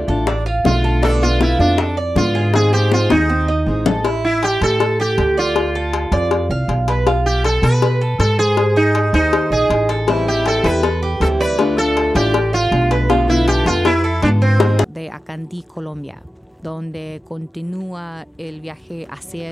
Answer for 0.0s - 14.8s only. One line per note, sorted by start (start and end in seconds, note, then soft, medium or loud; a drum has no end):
0.08 0.61 A1 medium
0.08 0.27 A3 medium
0.08 0.27 D4 medium
0.08 0.26 F4 medium
0.08 0.27 A4 medium
0.08 high bongo soft
0.27 0.46 D4 medium
0.27 muted steel-string acoustic guitar stroke medium
0.27 high bongo medium
0.46 0.83 F4 medium
0.64 1.53 B1 medium
0.64 1.02 D3 medium
0.64 1.02 A3 medium
0.64 1.03 D4 medium
0.64 1.01 F4 medium
0.64 1.03 F4 medium
0.64 high bongo soft
0.64 low bongo medium
0.84 1.02 A4 medium
0.84 high bongo soft
1.03 1.21 B2 medium
1.03 1.21 D3 medium
1.03 1.21 A3 medium
1.03 1.21 B3 medium
1.03 1.39 D4 medium
1.03 1.20 F4 medium
1.03 1.22 A4 medium
1.03 high bongo medium
1.21 1.60 D3 medium
1.21 1.59 A3 medium
1.21 1.59 B3 medium
1.21 1.58 F4 medium
1.21 1.41 F4 loud
1.21 high bongo soft
1.41 1.60 E4 medium
1.41 1.77 F4 medium
1.41 high bongo medium
1.59 2.12 F2 medium
1.59 1.77 D3 medium
1.59 1.78 A3 medium
1.59 1.78 B3 medium
1.59 1.95 D4 medium
1.59 1.78 F4 medium
1.59 high bongo soft
1.78 1.97 A4 medium
1.78 muted steel-string acoustic guitar stroke medium
1.78 high bongo medium
1.97 2.34 D5 medium
2.15 3.04 G#2 medium
2.15 2.53 D3 medium
2.15 2.54 B3 medium
2.15 2.52 F4 medium
2.15 2.54 F4 medium
2.15 high bongo soft
2.15 low bongo medium
2.35 2.72 G#4 medium
2.35 high bongo soft
2.53 2.72 D#3 medium
2.53 2.72 G#3 medium
2.53 2.72 C4 medium
2.53 2.72 D#4 medium
2.53 2.73 G#4 medium
2.53 2.71 G#4 medium
2.53 high bongo medium
2.72 3.11 G#3 medium
2.72 3.10 C4 medium
2.72 3.09 D#4 medium
2.72 2.91 G4 loud
2.72 3.09 G#4 medium
2.72 3.09 C5 medium
2.72 high bongo soft
2.92 3.11 F4 medium
2.92 high bongo medium
3.10 3.63 D#2 medium
3.10 3.28 G#3 medium
3.10 3.28 C4 medium
3.10 3.29 D#4 medium
3.10 3.46 D#4 medium
3.10 3.28 G#4 medium
3.10 3.29 G#4 medium
3.10 high bongo medium
3.29 3.48 C4 medium
3.29 muted steel-string acoustic guitar stroke medium
3.48 3.85 D#4 medium
3.66 4.55 A1 medium
3.66 4.04 G#3 soft
3.66 4.04 C4 soft
3.66 4.05 D#4 medium
3.66 4.05 G#4 medium
3.86 4.04 A4 medium
3.86 low bongo loud
4.05 4.41 E4 medium
4.05 cowbell loud
4.25 4.42 E4 medium
4.43 4.79 G4 medium
4.43 4.61 G4 loud
4.43 cowbell medium
4.61 5.14 A2 medium
4.61 4.97 A4 loud
4.61 cowbell medium
4.80 4.99 A4 medium
4.80 cowbell loud
5.00 5.36 G4 medium
5.00 5.38 G4 medium
5.18 6.06 D2 medium
5.18 cowbell medium
5.37 6.85 F4 medium
5.37 5.74 D5 medium
5.56 cowbell loud
5.75 6.12 A4 medium
5.93 cowbell medium
6.12 6.47 F2 loud
6.12 6.49 D5 medium
6.12 cowbell medium
6.31 cowbell loud
6.49 6.67 C2 medium
6.49 6.87 F5 medium
6.68 7.57 B1 medium
6.68 cowbell medium
6.88 7.06 B4 medium
6.88 cowbell medium
7.07 7.43 F4 medium
7.07 cowbell loud
7.26 7.45 G4 medium
7.44 7.81 A4 medium
7.44 7.64 A4 medium
7.44 cowbell medium
7.62 8.15 B2 loud
7.62 8.16 B4 loud
7.62 cowbell medium
7.82 8.01 B4 medium
7.82 cowbell loud
8.01 8.38 A4 medium
8.19 9.08 G#2 medium
8.19 8.37 A4 loud
8.19 cowbell medium
8.39 8.77 G#4 loud
8.39 8.75 C5 medium
8.57 cowbell loud
8.76 9.13 D#4 loud
8.76 9.13 G#4 medium
8.95 cowbell medium
9.13 9.48 D#2 medium
9.13 9.49 D#4 medium
9.13 9.50 C5 medium
9.13 cowbell medium
9.33 cowbell loud
9.50 9.68 A#1 medium
9.50 9.87 G#4 medium
9.50 9.88 D#5 medium
9.70 10.58 A1 medium
9.70 cowbell medium
9.89 10.08 A4 medium
9.89 cowbell medium
10.07 10.26 E3 medium
10.07 10.26 G3 medium
10.07 10.27 C4 medium
10.07 10.45 E4 medium
10.07 10.26 E4 medium
10.07 cowbell loud
10.27 10.65 G3 medium
10.27 10.64 C4 medium
10.27 10.63 E4 medium
10.27 10.45 G4 loud
10.46 10.82 G4 medium
10.46 10.66 A4 loud
10.46 cowbell medium
10.64 11.17 E2 loud
10.64 10.82 G3 medium
10.64 10.82 C4 medium
10.64 10.82 E4 medium
10.64 11.18 B4 loud
10.64 cowbell medium
10.83 11.02 A4 medium
10.83 muted steel-string acoustic guitar stroke medium
10.83 cowbell loud
11.03 11.39 G4 medium
11.20 12.09 D2 medium
11.20 11.57 E3 medium
11.20 11.58 G3 medium
11.20 11.59 C4 medium
11.20 11.59 E4 medium
11.20 11.27 A4 medium
11.20 cowbell medium
11.40 11.75 B4 medium
11.40 11.77 D5 medium
11.58 11.76 D3 medium
11.58 11.77 A3 medium
11.58 11.77 D4 medium
11.58 11.75 F4 medium
11.58 cowbell loud
11.77 12.15 A3 medium
11.77 12.15 D4 medium
11.77 12.13 F4 medium
11.77 12.14 A4 medium
11.77 12.13 A4 loud
11.97 cowbell medium
12.14 12.68 A1 loud
12.14 12.33 A3 medium
12.14 12.33 D4 medium
12.14 12.33 F4 medium
12.14 12.54 G4 medium
12.14 12.52 D5 medium
12.14 cowbell medium
12.33 muted steel-string acoustic guitar stroke medium
12.33 cowbell loud
12.53 12.89 F4 medium
12.53 12.90 F5 medium
12.71 13.60 B1 medium
12.71 13.08 D3 medium
12.71 13.09 A3 medium
12.71 13.09 D4 medium
12.71 13.10 F4 medium
12.71 cowbell medium
12.91 13.09 B4 medium
12.91 cowbell medium
13.09 13.27 B2 medium
13.09 13.28 D3 medium
13.09 13.28 A3 medium
13.09 13.27 B3 medium
13.09 13.46 F4 medium
13.09 13.27 F4 medium
13.09 cowbell loud
13.28 13.66 D3 medium
13.28 13.66 A3 medium
13.28 13.65 B3 medium
13.28 13.48 E4 loud
13.28 13.64 F4 medium
13.47 13.65 G4 loud
13.47 13.84 A4 medium
13.47 cowbell medium
13.66 14.18 F2 medium
13.66 13.84 D3 medium
13.66 13.84 A3 medium
13.66 13.84 B3 medium
13.66 13.84 F4 medium
13.66 13.86 F4 loud
13.66 cowbell medium
13.85 14.23 E4 loud
13.85 14.03 B4 medium
13.85 muted steel-string acoustic guitar stroke medium
13.85 cowbell loud
14.04 14.40 A4 medium
14.22 14.84 G#2 medium
14.22 14.59 D3 medium
14.22 14.60 B3 medium
14.22 14.28 D4 loud
14.22 14.60 F4 medium
14.22 cowbell medium
14.42 14.84 C4 medium
14.42 14.78 C5 medium
14.60 14.78 D#3 medium
14.60 14.78 G#3 medium
14.60 14.79 C4 medium
14.60 14.78 D#4 medium
14.60 14.77 G#4 medium
14.60 cowbell loud
14.60 high bongo loud
14.79 14.84 G#3 medium
14.79 14.84 C4 medium
14.79 14.84 D#4 medium
14.79 14.84 G#4 medium
14.79 high bongo medium